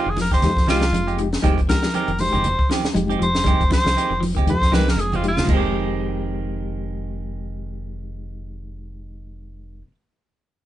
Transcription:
Already playing: F4
0.06 F1 D#3 G#4
0.17 F3, snare, open hi-hat, high conga
0.21 A#4
0.31 D#3 G#3 G4 C5, kick, snare, closed hi-hat
0.42 F2 G#3 D#4 G4, snare, closed hi-hat, low conga
0.57 kick, snare
0.67 C2 D#3 F3 G#3 C4 D#4 F4 G4, snare, closed hi-hat, high conga
0.81 snare, closed hi-hat
0.92 F1 G#3, closed hi-hat, high conga
1.07 G#3 G4, muted clean electric guitar stroke, closed hi-hat
1.17 F3 G#3 D#4 G4, closed hi-hat
1.33 snare, closed hi-hat
1.42 F1 D#3 G3 G#3 C4 D#4 G4, kick, closed hi-hat, low conga
1.58 kick, closed hi-hat
1.68 F3 G#3 D#4 G4 A#4, kick, snare, closed hi-hat, high conga
1.83 F3, snare, closed hi-hat
1.94 D#3 G#3 C4 G4 A#4, closed hi-hat, high conga
2.08 F1 D#3, closed hi-hat
2.19 G#3 D#4 G4 C5, open hi-hat, high conga
2.33 F1 D#3 G#3 C4 G4, closed hi-hat, low conga
2.44 closed hi-hat, low conga
2.59 kick
2.69 D#3 F3 C4 G4, snare, closed hi-hat, high conga
2.83 muted fingered electric bass stroke, snare, closed hi-hat, high conga
2.93 F1 G#3 D#4 G4, closed hi-hat, high conga
3.08 G#3 C4 G4, closed hi-hat, high conga
3.19 F1 F3 C5, closed hi-hat
3.35 snare, closed hi-hat, high conga
3.44 D#3 G3 G#3 C4 G4, kick, closed hi-hat, low conga
3.60 F1, kick, closed hi-hat
3.70 F3 C5, kick, snare, closed hi-hat, high conga
3.84 C2 F3, snare, closed hi-hat
3.97 D#3 G#3 C4 G4, muted fingered electric bass stroke, closed hi-hat
4.10 F1 D#3
4.21 F3, open hi-hat, high conga
4.35 D#3 G#3 C4 G4, kick, closed hi-hat, low conga
4.46 F2 G#3 D#4 G4 C5, closed hi-hat, low conga
4.62 kick, snare
4.71 C2 D#3 F3 G#3 C4 D#4 G4 A#4 B4, snare, closed hi-hat, high conga
4.87 A#4, snare, closed hi-hat, high conga
4.96 F1 G#3, closed hi-hat
5.01 G#4
5.12 G#3 C4 F4 G4, closed hi-hat, low conga
5.22 F3 G#3 D#4 G4, closed hi-hat
5.28 F4
5.37 snare, closed hi-hat, low conga
5.44 D#3 F3 G#3, low conga
5.48 F1 G#3 D#4, kick, crash
5.52 C4 G4
5.57 G4

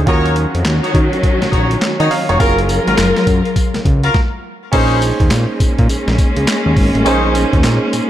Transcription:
0.06 D#2 D#3 F#3 C#4 D#4 F4 F#4 A#4 C#5, kick, closed hi-hat
0.26 closed hi-hat
0.36 closed hi-hat
0.55 F2, closed hi-hat
0.65 D#2, snare, clap, closed hi-hat
0.83 D#4 F#4 C#5, closed hi-hat
0.94 D#3, kick, closed hi-hat
1.13 closed hi-hat
1.23 kick, closed hi-hat
1.42 A#1, snare, closed hi-hat
1.52 A#1 D#4 F#4 C#5, kick, closed hi-hat
1.71 closed hi-hat
1.82 snare, clap, closed hi-hat
2.00 D#3 D#4 F#4 C#5 D#5, closed hi-hat
2.11 F5, open hi-hat
2.29 F1 D#4 F#4 C#5, closed hi-hat
2.39 F#1 F#3 C#4 F4 F#4 G#4 A#4, kick, closed hi-hat, tambourine
2.58 closed hi-hat
2.69 closed hi-hat, tambourine
2.87 G#1 F4 F#4 A#4, closed hi-hat
2.98 F#1, snare, clap, closed hi-hat, tambourine
3.16 snare, closed hi-hat
3.27 F#2, kick, closed hi-hat, tambourine
3.45 closed hi-hat
3.56 kick, closed hi-hat, tambourine
3.74 C#2, snare, closed hi-hat
3.85 C#2, kick, closed hi-hat
4.03 F4 F#4 A#4, closed hi-hat
4.14 kick, snare
4.72 A#1 G#3 A#3 C#4 D#4 G#4 C5, kick, closed hi-hat, crash, tambourine
5.02 closed hi-hat, tambourine
5.20 D#2, kick, closed hi-hat
5.31 A#2, snare, clap, closed hi-hat, tambourine
5.60 A#2, kick, closed hi-hat, tambourine
5.78 A#2, kick, closed hi-hat
5.89 A#1, closed hi-hat, tambourine
6.07 A#1, snare
6.18 kick, closed hi-hat, tambourine
6.36 C#2, closed hi-hat
6.47 snare, clap, closed hi-hat, tambourine
6.66 D#2
6.77 G#1, kick, open hi-hat
6.95 A1, closed hi-hat
7.05 A#1 C#4 D#4 G#4 C5, closed hi-hat, tambourine
7.35 closed hi-hat, tambourine
7.53 D#2, kick, closed hi-hat
7.64 A#2, snare, clap, closed hi-hat, tambourine
7.93 A#2, closed hi-hat, tambourine

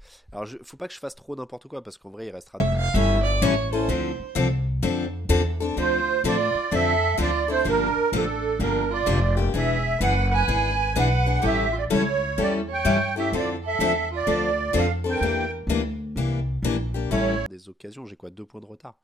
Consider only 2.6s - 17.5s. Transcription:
Already playing: F1 E5
2.77 F5
2.94 G1 E3 G3 C#4 E4 A4 E5
3.23 D5
3.42 A1 E3 G3 C#4 E4 A4 C#5
3.72 C#4 E4 A4 C5
3.88 D2 D3 F3 C4 D4 A4
4.19 muted upright bass stroke
4.35 C2 D3 F3 C4 D4 A4
4.82 F2 D3 F3 C4 D4 A4
5.29 E2 D3 F3 C4 D4 A4
5.60 C4 D4 A4
5.77 D2 D3 F3 C4 D4 F4 A4 C5
6.24 A2 D3 F3 C4 D4 F4 A4 D5
6.55 muted upright bass stroke
6.71 F2 D3 F3 C4 D4 A4 E5
7.18 D2 D3 F3 C4 D4 F4 A4
7.22 D5
7.48 C4 D4 E4 A4 C5
7.64 G1 D3 F3 A#3 D4 G4
7.69 A#4
7.97 muted upright bass stroke
8.12 A1 D3 F3 A#3 D4 G4
8.17 A4
8.59 G1 D3 F3 A#3 D4 G4 A#4
8.90 F4 D5
9.06 F1 D3 F3 A#3 D4 G4
9.37 A#3 D4 G4
9.53 E1 E3 B3 D4 G#4
9.58 E5
10.00 F#1 E3 B3 D4 G#4 B4 F#5
10.31 B4 G#5
10.48 G#1 E3 B3 D4 G#4
10.95 B1 E3 B3 D4 G#4 B4
10.99 F#5
11.26 B3 D4 G#4
11.42 A1 E3 G3 C#4 E4 G4 A4
11.47 E5
11.72 F4
11.78 D5
11.90 C#2 E3 G3 C#4 E4 A4
11.95 C#5
12.38 E2 E3 G3 C#4 E4 G4 A4 D5
12.69 C#5
12.73 G5
12.85 G2 E3 G3 C#4 E4 A4
13.16 C#4 E4 G4 A4 E5
13.32 F2 D3 F3 C4 D4 F4 A4
13.37 D5
13.63 A4 E5
13.79 E2 D3 F3 C4 D4 A4
14.12 F4
14.16 D5
14.27 D2 D3 F3 C4 D4 A4
14.73 F2 D3 F3 C4 D4 A4
14.77 A4 F5
15.04 C4 D4 A4 A#4
15.10 G5
15.21 E2 E3 A#3 D4 G4
15.67 D2 E3 A#3 D4 G4
16.16 C2 E3 A#3 D4 G4
16.62 A#1 E3 A#3 D4 G4
16.94 A#3 D4 G4
17.10 A1 E3 G3 C#4 E4 A4 C#5

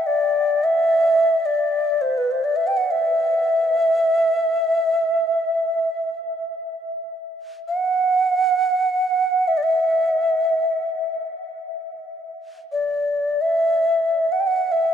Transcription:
0.06 D5
0.64 E5
1.45 D5
2.01 C5
2.18 B4
2.31 C5
2.44 D5
2.56 E5
2.67 G5
2.77 F#5
2.91 E5
7.68 F#5
9.48 E5
9.57 D5
9.63 E5
12.72 D5
13.41 E5
14.32 F#5
14.40 G5
14.47 F#5
14.72 E5

